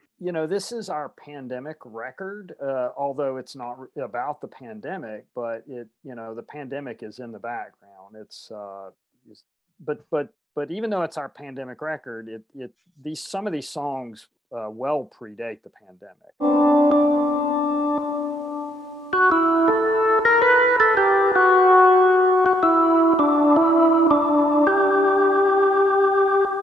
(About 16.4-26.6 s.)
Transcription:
16.40 16.90 D4 medium
16.92 17.98 D4 medium
19.13 19.30 F#4 medium
19.31 19.70 E4 medium
19.68 20.19 A4 medium
20.25 20.41 A#4 medium
20.42 20.76 B4 loud
20.80 20.95 A4 medium
20.97 21.32 G4 medium
21.36 22.45 F#4 medium
22.46 22.53 F#4 medium
22.63 23.13 E4 medium
23.19 23.57 D4 medium
23.56 24.07 E4 medium
24.11 24.67 D4 medium
24.67 26.45 G4 medium

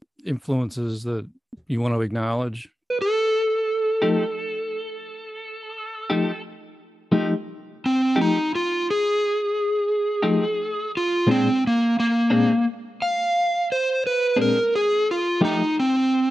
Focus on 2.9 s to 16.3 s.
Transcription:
3.02 6.41 A4 medium
4.02 4.23 F3 medium
4.02 4.23 A3 medium
4.02 4.23 D#4 medium
4.02 4.23 G4 medium
6.10 6.31 F3 medium
6.10 6.31 A3 medium
6.10 6.30 D#4 medium
6.10 6.30 G4 medium
7.12 7.33 F3 medium
7.12 7.33 A3 medium
7.12 7.34 D#4 medium
7.12 7.34 G4 medium
7.86 8.17 C4 medium
8.16 8.38 F3 medium
8.16 8.37 A3 medium
8.16 8.37 D#4 medium
8.16 8.37 G4 medium
8.21 8.52 D#4 medium
8.55 8.87 F4 medium
8.91 10.91 G#4 medium
10.22 10.44 F3 medium
10.22 10.44 A3 medium
10.22 10.44 D#4 medium
10.22 10.44 G4 medium
10.97 11.28 F4 medium
11.27 11.48 A#2 medium
11.27 11.48 G#3 medium
11.27 11.48 C4 medium
11.27 11.48 D4 medium
11.31 11.63 C4 medium
11.67 11.98 A#3 medium
12.00 12.65 A#3 medium
12.30 12.52 A#2 medium
12.30 12.51 G#3 medium
12.30 12.51 C4 medium
12.30 12.51 D4 medium
13.02 13.68 F5 medium
13.72 14.04 C5 medium
14.07 14.38 B4 medium
14.36 14.58 A#2 medium
14.36 14.58 G#3 medium
14.36 14.58 C4 medium
14.36 14.57 D4 medium
14.41 14.73 A#4 medium
14.76 15.07 G#4 medium
15.11 15.42 F4 medium
15.41 15.61 F3 medium
15.41 15.62 A3 medium
15.41 15.62 D#4 medium
15.41 15.76 D#4 medium
15.41 15.62 G4 medium
15.80 16.30 C4 medium

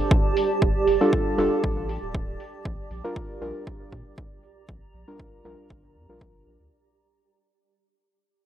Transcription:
0.00 0.98 G3 medium
0.00 0.98 D4 medium
0.00 0.98 F4 medium
0.00 6.72 G4 medium
0.00 0.98 A4 loud
0.00 6.72 D5 medium
0.00 2.40 A5 medium
0.11 kick loud
0.37 open hi-hat loud
0.62 0.73 F1 loud
0.62 kick loud
0.87 0.98 F1 medium
0.87 open hi-hat loud
1.01 1.35 G3 medium
1.01 1.35 D4 medium
1.01 1.35 F4 medium
1.01 1.35 A4 medium
1.01 open hi-hat medium
1.13 kick loud
1.38 1.49 F1 loud
1.38 2.38 G3 medium
1.38 2.38 D4 medium
1.38 2.38 F4 medium
1.38 2.39 A4 loud
1.38 open hi-hat medium
1.64 1.98 A1 loud
1.64 kick loud
1.89 open hi-hat medium
2.03 2.36 D1 medium
2.15 kick loud
2.40 open hi-hat medium
2.65 2.76 A#1 loud
2.65 kick loud
2.91 3.01 A#1 medium
2.91 open hi-hat medium
3.04 3.39 G3 medium
3.04 3.39 D4 medium
3.04 3.39 F4 medium
3.04 3.39 A#4 medium
3.04 open hi-hat medium
3.16 kick loud
3.41 3.52 A#1 loud
3.41 5.04 G3 medium
3.41 5.04 D4 medium
3.41 5.04 F4 medium
3.41 5.04 A#4 loud
3.41 open hi-hat medium
3.67 6.72 A#5 medium
3.67 kick loud
3.92 4.03 A#2 medium
3.92 kick medium
3.92 open hi-hat medium
4.18 kick loud
4.43 open hi-hat medium
4.69 4.79 A#1 loud
4.69 kick loud
4.94 5.05 A#1 medium
4.94 open hi-hat medium
5.08 5.42 G3 medium
5.08 5.42 D4 medium
5.08 5.42 F4 medium
5.08 5.42 A#4 medium
5.20 kick loud
5.45 5.55 A#1 loud
5.45 6.07 G3 medium
5.45 6.07 D4 medium
5.45 6.07 F4 medium
5.45 6.07 A#4 loud
5.45 open hi-hat medium
5.70 5.97 G1 loud
5.70 kick loud
5.96 6.06 F2 loud
6.09 6.34 A#1 medium
6.09 6.71 G3 medium
6.09 6.71 D4 medium
6.09 6.71 F4 medium
6.09 6.71 A#4 medium
6.21 kick loud
6.35 6.44 G1 medium
6.47 6.57 A#1 medium
6.47 open hi-hat loud
6.60 6.69 D2 medium

